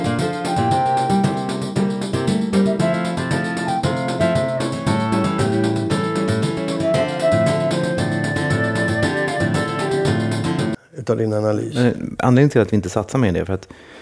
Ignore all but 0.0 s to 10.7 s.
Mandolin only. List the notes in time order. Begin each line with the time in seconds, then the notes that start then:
2.80 E4
4.87 A4
5.38 G4
5.90 A4
6.94 C5
8.50 A4
9.02 G4
9.28 F4
9.55 A4
9.81 G4
10.07 F4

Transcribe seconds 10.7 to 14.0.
utav din analys. Men anledningen till att vi inte satsar mer är det för att